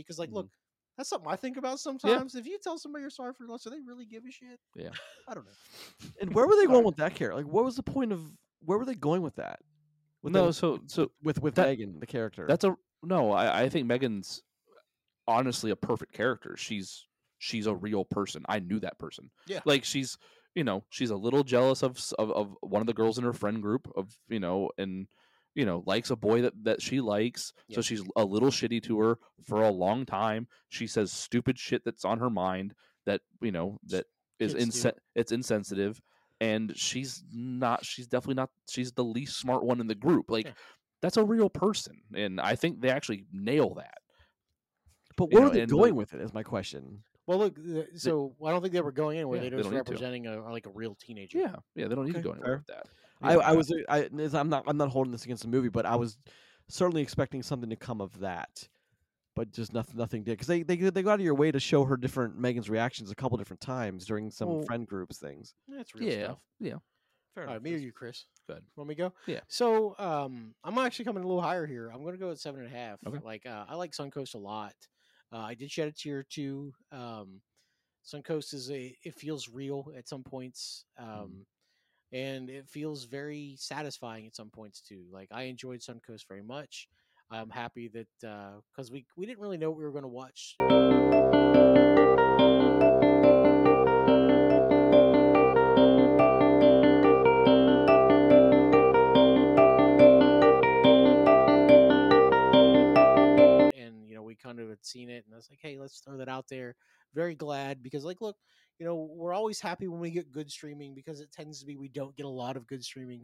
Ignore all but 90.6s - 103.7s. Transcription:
Already playing: C2 A#4
90.70 C4 D5
90.91 D4
91.12 E5
91.33 D4
91.54 C4 D5
91.76 D4
91.97 G4 A#4
92.18 A#4
92.39 C4 D5
92.60 D4
92.81 E5
93.02 D4
93.23 C4 D5
93.45 D4
93.65 G4 A#4
93.87 A#4
94.08 C4 D5
94.29 D4
94.50 E5
94.71 D4
94.93 C4 D5
95.14 D4
95.35 G4 A#4
95.56 A#4
95.77 C4 D5
95.98 D4
96.19 G4 E5
96.41 D4
96.61 C4 D5
96.83 D4
97.03 G4 A#4
97.25 A#4
97.46 C4 D5
97.68 D4
97.88 G4 E5
98.10 D4
98.30 C4 D5
98.52 D4
98.73 G4 A#4
98.94 A#4
99.15 C4 D5
99.36 D4
99.57 G4 E5
99.79 D4
99.99 C4 D5
100.21 D4
100.42 G4 A#4
100.63 A#4
100.84 C4 D5
101.05 D4
101.26 G4 E5
101.48 D4
101.69 C4 D5
101.90 D4
102.11 G4 A#4
102.32 A#4
102.53 C4 D5
102.74 D4
102.96 G4 E5
103.17 D4
103.38 C4 D5
103.59 D4

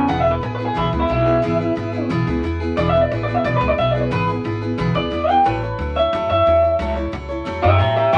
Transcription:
0.07 E1 C#3 E3 B3 E4 G#4 B4 F#5
0.20 E5
0.24 B3 E4 G#4 B4
0.31 B4
0.41 A1 B3 E4 G#4 B4
0.55 G#4 B4
0.60 B3 E4 B4
0.65 G#4
0.74 B1 C#3 E3 B3 E4 G#4 B4
0.91 C#2 B3 E4 G#4 B4
1.00 E4
1.08 B1 B3 E4 G#4 B4
1.25 B3 E4 G#4 B4
1.42 G#1 C#3 E3 B3 E4 G#4 B4
1.59 B3 E4 G#4 B4
1.75 G#1 B3 E4 G#4 B4
1.92 B3 E4 G#4 B4
2.10 B1 C#3 E3 B3 E4 G#4 B4
2.27 C#2 B3 E4 G#4 B4
2.43 E2 B3 E4 G#4 B4
2.60 B3 E4 G#4 B4
2.77 E1 C#3 E3 B3 E4 G#4 B4 D5
2.89 E5
2.94 B3 E4 G#4 B4
3.01 D5
3.11 A1 B3 E4 G#4 B4
3.23 D5
3.28 B3 E4 G#4 B4
3.35 E5
3.45 B1 C#3 E3 B3 E4 G#4 B4 D5
3.57 B4
3.61 C#2 B3 E4 G#4 B4
3.68 D5
3.78 B1 B3 E4 G#4 B4 E5
3.91 G#4 D5
3.96 B3 E4 B4
4.01 B4
4.11 G#1 C#3 E3 B3 E4 G#4 B4
4.27 B3 E4 G#4 B4
4.44 G#1 B3 E4 G#4 B4
4.61 B3 E4 G#4 B4
4.78 B1 C#3 E3 B3 E4 G#4 B4
4.94 C#2 B3 E4 G#4 B4 D5
5.11 E2 B3 E4 G#4 B4
5.29 B3 E4 G#4 B4 G5
5.44 A1 F#3 A3 E4 A4 B4 C#5
5.62 E4 A4 C#5
5.79 D2 F#3 E4 A4 C#5
5.96 E4 A4 C#5 E5
6.13 E2 F#3 A3 E4 A4 C#5
6.30 F#2 E4 A4 C#5 E5
6.45 E2 F#3 E4 A4 C#5
6.61 E4 A4 C#5
6.79 C#2 F#3 A3 E4 A4 C#5
6.95 E4 A4 C#5
7.12 C#2 F#3 E4 A4 C#5
7.29 E4 A4 C#5
7.45 E2 F#3 A3 E4 A4 C#5
7.62 F#2 E4 G4 A4 C#5 E5
7.78 A2 F#3 E4 G4 A4 C#5 E5
7.96 E4 G4 A4 C#5 E5
8.12 A1 A2 E3 F#3 A3 E4 A4 B4 G5

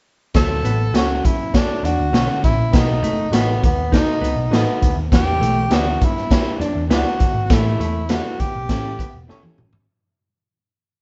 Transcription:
0.34 D2 F#3 D4 F#4 A4 C#5, kick, snare, closed hi-hat
0.63 A1 B3, closed hi-hat
0.93 C#2 C#4 F#4 A4 C#5, snare, closed hi-hat
1.24 F#2 E4, kick, closed hi-hat
1.54 D4 F#4 A4 C#5, kick, snare, closed hi-hat
1.83 E2 D4 F#4, closed hi-hat
1.99 D2
2.13 B1 D3 C#4 F#4 A4 C#5, snare, closed hi-hat
2.44 A1 E4, kick, closed hi-hat
2.57 A#1
2.73 B1 B2 B3 D#4 F#4 A4 B4, kick, snare, closed hi-hat
3.02 F#1 A3, closed hi-hat
3.31 A1 B3 D#4 F#4 A4 C#5 D#5, snare, closed hi-hat
3.63 D#2 B3, kick, closed hi-hat
3.92 D#4 F#4 A4 B4, kick, snare, closed hi-hat
4.21 C#2 B3, closed hi-hat
4.36 B1
4.51 A1 B3 D#4 F#4 A4 B4 D#5, snare, closed hi-hat
4.82 D2, kick, closed hi-hat
4.95 D#2
5.12 E2 E3 D4 E4 G4 B4, kick, snare, closed hi-hat
5.40 B1 A3, closed hi-hat
5.70 D2 G3 B3 D4 E4 G4 B4 D5, snare, closed hi-hat
5.74 F#4
6.01 G2 E4, kick, closed hi-hat
6.17 snare
6.31 D4 E4 G4 B4, kick, snare, closed hi-hat
6.60 F#2 D4, closed hi-hat
6.75 E2
6.89 C#2 G3 B3 D4 E4 G4 B4 D5, snare, closed hi-hat
6.95 F#4
7.20 G1, kick, closed hi-hat
7.35 G#1
7.50 A1 A2 A3 D4 E4 G4 A4, kick, snare, closed hi-hat
7.79 E2 A3, closed hi-hat
8.09 G3 B3 D4 E4 F#4 G4 A4 D5, snare, closed hi-hat
8.40 G1 G4, kick, closed hi-hat
8.54 B1
8.69 A1 A2 C#4 E4 G4 A4, kick, snare, closed hi-hat
8.99 B3, kick, closed hi-hat
9.14 E1
9.28 C#4 E4 G4 A4 C#5, snare
9.43 high tom
9.58 G1, mid tom
9.73 G#1, floor tom

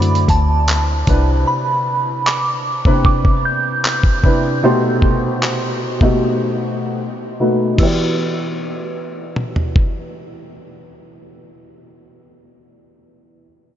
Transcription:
Already playing: F#2 D3 A3 C4 E4 F#4 B4 D5 B5
0.02 closed hi-hat
0.15 closed hi-hat
0.28 D2 A5, kick, closed hi-hat
0.68 clap, closed hi-hat
1.07 C2 C3 C4 D4 E4 B4, kick, closed hi-hat
1.47 B5
2.27 D6, clap
2.85 C3 C4 D4 E4 B4, kick
3.05 D6, kick
3.25 kick
3.45 G6
3.85 clap
4.03 kick
4.23 C3 C4 D4 E4 B4, kick
4.63 B2 A3 D#4 G4 C5
5.02 kick
5.43 clap
6.01 B2 A3 D#4 G4 D#5, kick
7.39 B2 A3 D#4 F#4 B4
7.76 E3 B3 F#4 E6, kick, crash
7.81 G4 D5
9.36 mid tom
9.56 floor tom
9.76 kick

